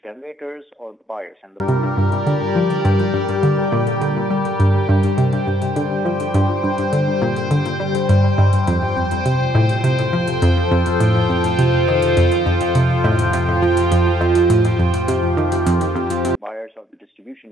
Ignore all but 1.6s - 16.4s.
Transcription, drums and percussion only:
1.68 closed hi-hat
2.12 closed hi-hat
2.27 closed hi-hat
2.70 closed hi-hat
2.85 closed hi-hat
3.00 closed hi-hat
3.29 closed hi-hat
3.43 closed hi-hat
3.72 low woodblock
3.87 closed hi-hat
4.02 closed hi-hat
4.45 closed hi-hat
4.60 closed hi-hat
4.89 low woodblock
5.03 closed hi-hat
5.18 closed hi-hat
5.33 closed hi-hat
5.62 closed hi-hat
5.76 closed hi-hat
6.20 closed hi-hat
6.34 closed hi-hat
6.78 closed hi-hat
6.93 closed hi-hat
7.36 closed hi-hat
7.51 closed hi-hat
7.66 closed hi-hat
7.95 closed hi-hat
8.09 closed hi-hat
8.38 low woodblock
8.53 closed hi-hat
8.67 closed hi-hat
9.11 closed hi-hat
9.26 closed hi-hat
9.55 low woodblock
9.69 closed hi-hat
9.84 closed hi-hat
9.99 closed hi-hat
10.28 closed hi-hat
10.42 closed hi-hat
10.86 closed hi-hat
11.00 closed hi-hat
11.44 closed hi-hat
11.59 closed hi-hat
12.02 closed hi-hat
12.17 closed hi-hat
12.32 closed hi-hat
12.61 closed hi-hat
12.75 closed hi-hat
13.04 low woodblock
13.19 closed hi-hat
13.33 closed hi-hat
13.77 closed hi-hat
13.92 closed hi-hat
14.21 low woodblock
14.35 closed hi-hat
14.50 closed hi-hat
14.65 closed hi-hat
14.94 closed hi-hat
15.08 closed hi-hat
15.52 closed hi-hat
15.67 closed hi-hat
15.81 closed hi-hat
16.10 closed hi-hat
16.25 closed hi-hat

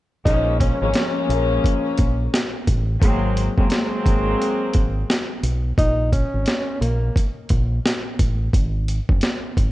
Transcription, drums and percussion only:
0.26 kick, closed hi-hat
0.60 kick, closed hi-hat
0.94 snare, closed hi-hat
1.30 closed hi-hat
1.64 kick, closed hi-hat
1.98 kick, closed hi-hat
2.34 snare, closed hi-hat
2.68 kick, closed hi-hat
3.02 kick, closed hi-hat
3.37 closed hi-hat
3.58 kick
3.70 snare, closed hi-hat
4.05 kick, closed hi-hat
4.41 closed hi-hat
4.73 kick, closed hi-hat
5.10 snare, closed hi-hat
5.43 closed hi-hat
5.78 kick, closed hi-hat
6.12 kick, closed hi-hat
6.46 snare, closed hi-hat
6.82 closed hi-hat
7.16 kick, closed hi-hat
7.49 kick, closed hi-hat
7.86 snare, closed hi-hat
8.19 kick, closed hi-hat
8.53 kick, closed hi-hat
8.88 closed hi-hat
9.09 kick
9.21 snare, closed hi-hat
9.57 kick, closed hi-hat

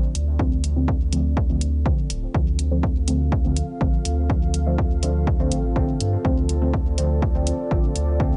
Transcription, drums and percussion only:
0.15 closed hi-hat
0.39 kick
0.64 closed hi-hat
0.88 kick
1.13 closed hi-hat
1.37 kick
1.61 closed hi-hat
1.86 kick
2.10 closed hi-hat
2.35 kick
2.59 closed hi-hat
2.83 kick
3.08 closed hi-hat
3.32 kick
3.56 closed hi-hat
3.81 kick
4.05 closed hi-hat
4.30 kick
4.54 closed hi-hat
4.78 kick
5.03 closed hi-hat
5.27 kick
5.52 closed hi-hat
5.76 kick
6.00 closed hi-hat
6.25 kick
6.49 closed hi-hat
6.74 kick
6.98 closed hi-hat
7.22 kick
7.47 closed hi-hat
7.71 kick
7.96 closed hi-hat
8.20 kick

